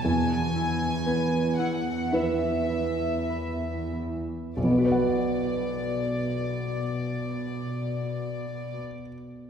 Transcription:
X:1
M:4/4
L:1/8
Q:1/4=48
K:Bm
V:1 name="Violin section"
^g3 f e3 z | d8 |]
V:2 name="Harp"
[E,B,B] E B E B, E B E | [B,,B,FBf]8 |]
V:3 name="Felt piano"
E,,2 B,2 [EB]4 | [B,,,B,,B,FBf]8 |]
V:4 name="Cello section" clef=bass
E,,8 | B,,8 |]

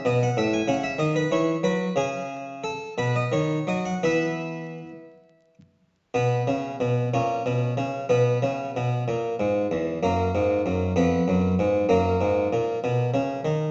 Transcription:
X:1
M:6/8
L:1/16
Q:3/8=62
K:E
V:1 name="Harpsichord"
d f e g f e d B c2 B2 | G4 A2 B d c2 d f | e8- e2 z2 | [K:F#mix] B,6 C6 |
B,12 | A,6 _C6 | A,12 |]
V:2 name="Harpsichord" clef=bass
B,,2 A,,2 C,2 D,2 E,2 F,2 | C,6 B,,2 D,2 F,2 | [E,B,E]6 z6 | [K:F#mix] B,,2 C,2 B,,2 A,,2 B,,2 C,2 |
B,,2 C,2 B,,2 A,,2 G,,2 E,,2 | F,,2 G,,2 F,,2 =F,,2 ^F,,2 _A,,2 | F,,2 G,,2 A,,2 B,,2 C,2 D,2 |]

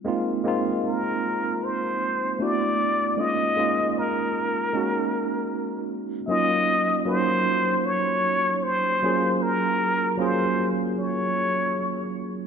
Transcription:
X:1
M:4/4
L:1/8
Q:"Swing 16ths" 1/4=77
K:Ebdor
V:1 name="Muted trumpet"
z2 B2 c2 =d2 | e2 B4- B z | e2 c2 d2 c2 | B2 c z d3 z |]
V:2 name="Tine electric piano"
[A,B,CEF] [A,B,CEF]4 z [=A,=B,=D=E^F]2 | [A,B,DEF] [A,B,DEF]3 [A,B,DEG]4 | [G,B,DEF]2 [G,B,DEG]4 z [G,B,DFA]- | [G,B,DFA]2 [G,B,DFA]4 z2 |]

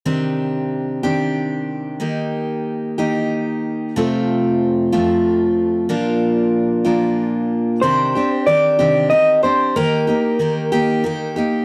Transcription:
X:1
M:6/8
L:1/8
Q:3/8=62
K:Cdor
V:1 name="Clean electric guitar"
z6 | z6 | z6 | z6 |
c2 d2 e c | B4- B z |]
V:2 name="Steel-string acoustic guitar"
[C,E,CDG]3 [C,E,CDG]3 | [E,B,EG]3 [E,B,EG]3 | [F,,C,F,A,CF]3 [F,,C,F,A,CF]3 | [B,,F,B,DF]3 [B,,F,B,DF]3 |
[C,E,CDG] [CDG] [E,CDG] [C,E,CDG] [E,CG] [CDG] | [E,B,EG] [B,EG] [E,B,EG] [E,B,EG] [E,B,EG] [B,EG] |]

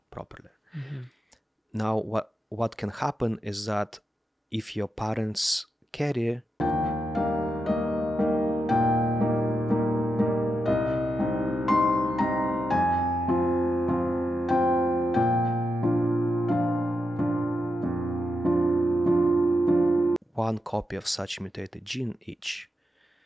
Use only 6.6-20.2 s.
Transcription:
X:1
M:4/4
L:1/8
Q:1/4=57
K:Eblyd
V:1 name="Felt piano"
g f e2 g4 | [K:Bbmix] e2 c' b a3 g | g2 f4 z2 |]
V:2 name="Felt piano"
E,, [G,B,E] [G,B,E] [G,B,E] B,, [G,B,E] [G,B,E] [G,B,E] | [K:Bbmix] C,, [G,CE] [G,CE] [G,CE] F,, [F,CF] [F,CF] [F,CF] | B,, [F,DF] [F,DF] [F,DF] F,, [F,DF] [F,DF] [F,DF] |]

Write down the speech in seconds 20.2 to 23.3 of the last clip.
one copy of such mutated gene each